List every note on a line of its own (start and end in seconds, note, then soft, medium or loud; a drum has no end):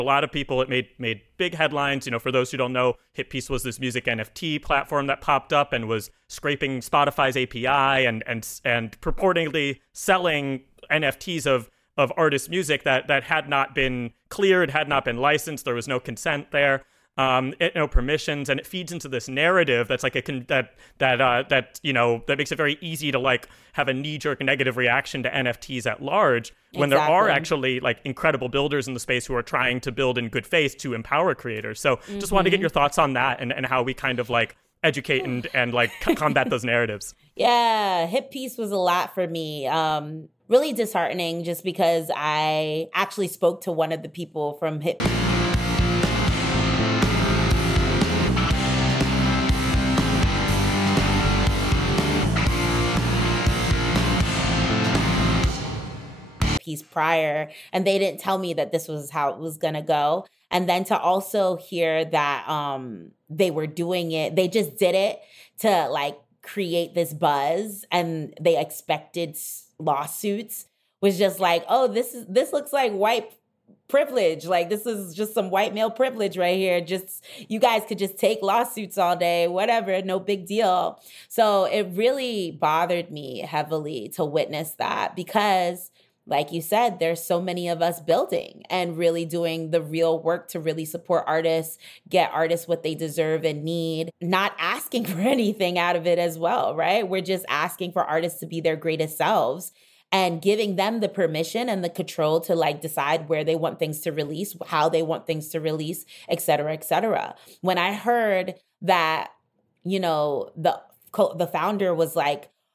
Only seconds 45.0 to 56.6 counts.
45.00 45.28 A#2 medium
45.00 45.29 F3 medium
45.00 45.27 A#3 loud
45.04 45.42 A#1 medium
45.04 snare loud
45.04 open hi-hat medium
45.28 46.27 A#2 medium
45.28 46.27 F3 medium
45.28 46.27 A#3 medium
45.54 45.73 A#1 medium
45.54 kick loud
45.54 open hi-hat medium
45.78 45.98 A#1 loud
45.78 kick medium
46.03 46.23 A#1 medium
46.03 snare loud
46.03 open hi-hat medium
46.27 46.47 A1 medium
46.27 46.99 F2 medium
46.27 47.01 C3 loud
46.27 47.02 F3 medium
46.27 kick loud
46.27 crash loud
46.54 46.73 A1 medium
46.79 46.97 A2 loud
47.01 47.22 A1 medium
47.01 48.24 F2 medium
47.01 48.25 C3 medium
47.01 48.25 F3 medium
47.01 snare loud
47.01 open hi-hat medium
47.28 47.47 A1 medium
47.51 47.71 A1 loud
47.51 kick loud
47.51 open hi-hat medium
47.76 47.95 G1 medium
47.76 kick medium
47.76 snare soft
48.01 48.21 E2 medium
48.01 snare loud
48.01 open hi-hat medium
48.27 48.45 B1 medium
48.50 48.89 C2 medium
48.50 49.23 C3 medium
48.50 49.24 G3 medium
48.50 49.23 C4 medium
48.50 kick loud
48.50 crash loud
48.88 snare soft
49.00 49.39 C2 medium
49.00 snare loud
49.00 open hi-hat medium
49.24 50.21 C3 medium
49.24 50.22 G3 medium
49.24 50.22 C4 medium
49.49 49.69 C2 medium
49.49 kick loud
49.49 open hi-hat medium
49.73 49.93 C2 loud
49.73 kick medium
49.97 50.18 A1 medium
49.97 snare loud
49.97 open hi-hat medium
50.21 50.42 G1 medium
50.21 50.95 G2 medium
50.21 50.96 D3 medium
50.21 50.97 G3 loud
50.21 kick loud
50.48 50.68 G1 loud
50.48 open hi-hat medium
50.73 50.92 G2 medium
50.85 snare soft
50.96 51.18 G1 loud
50.96 52.19 G2 medium
50.96 52.20 D3 medium
50.96 52.21 G3 medium
50.96 snare loud
50.96 open hi-hat medium
51.24 51.43 G1 medium
51.47 51.66 G1 medium
51.47 kick loud
51.47 open hi-hat medium
51.72 51.91 F1 loud
51.72 kick medium
51.98 52.17 D2 medium
51.98 snare loud
51.98 open hi-hat medium
52.23 52.41 A1 medium
52.45 52.84 A#1 loud
52.45 53.19 A#2 medium
52.45 53.23 F3 loud
52.45 53.20 A#3 loud
52.45 kick loud
52.45 open hi-hat medium
52.95 53.33 A#1 loud
52.95 snare loud
52.95 open hi-hat medium
53.22 54.20 A#2 medium
53.22 54.19 F3 medium
53.22 54.18 A#3 medium
53.47 53.65 A#1 loud
53.47 kick loud
53.47 open hi-hat medium
53.71 53.89 A#1 loud
53.71 kick medium
53.94 54.13 A#1 loud
53.94 snare loud
53.94 open hi-hat medium
54.20 54.39 A1 medium
54.20 54.92 F2 loud
54.20 54.93 C3 loud
54.20 54.94 F3 loud
54.20 kick loud
54.20 crash loud
54.44 54.63 A1 loud
54.69 54.88 A2 loud
54.83 snare soft
54.94 55.13 A1 medium
54.94 55.42 F2 medium
54.94 55.43 C3 medium
54.94 snare loud
54.94 open hi-hat medium
54.98 55.44 F3 medium
55.18 55.37 A1 medium
55.44 kick loud
55.44 crash loud
56.41 56.57 D1 loud
56.41 56.57 D2 medium
56.41 56.57 A2 loud
56.41 56.57 D3 medium
56.41 kick loud
56.41 crash loud
56.54 snare soft